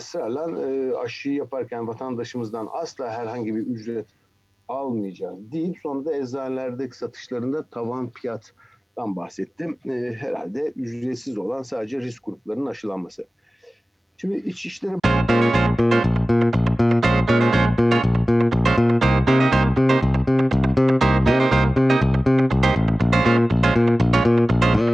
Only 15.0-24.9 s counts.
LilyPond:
<<
  \new Staff \with { instrumentName = "Clean electric guitar" } { \time 4/4 \key bes \dorian \tempo 4 = 121 <aes des' f' c''>16 r16 <aes des' f' c''>16 <aes des' f' des''>16 <aes des' f' c''>16 r8 <aes des' f' c''>16 r2 | <aes des' f' c''>16 r16 <aes des' f' des''>16 <aes des' f' c''>16 <aes des' f' c''>16 r8 <aes des' f' des''>16 r4 r16 <aes des' f' c''>16 r8 | <bes ees' g' c''>16 r16 <bes ees' g' c''>16 <bes ees' g' ees''>16 <bes ees' g' c''>16 r8 <bes ees' g' c''>16 r2 | <bes ees' g' c''>16 r16 <bes ees' g' ees''>16 <bes ees' g' c''>16 <bes ees' g' c''>16 r8 <bes ees' g' ees''>16 r4 r16 <bes ees' g' c''>16 r8 |
r16 <aes des' f' c''>16 <aes des' f' c''>16 r8 <aes des' f' c''>16 r8. <aes des' f' des''>16 r8. <aes des' f' c''>16 r8 | }
  \new Staff \with { instrumentName = "Picked electric bass" } { \clef bass \time 4/4 \key bes \dorian bes,,8 bes,8 bes,,8 bes,8 bes,,8 bes,8 bes,,8 bes,8 | bes,,8 bes,8 bes,,8 bes,8 bes,,8 bes,8 bes,,8 bes,8 | c,8 c8 c,8 c8 c,8 c8 c,8 c8 | c,8 c8 c,8 c8 c,8 c8 c,8 a,,8 |
bes,,8 bes,8 bes,,8 bes,8 bes,,8 bes,8 bes,,8 bes,8 | }
>>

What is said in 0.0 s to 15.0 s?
ısrarla e, aşıyı yaparken vatandaşımızdan asla herhangi bir ücret almayacağız deyip sonunda eczanelerdeki satışlarında tavan fiyattan bahsettim. E, herhalde ücretsiz olan sadece risk gruplarının aşılanması. Şimdi İçişleri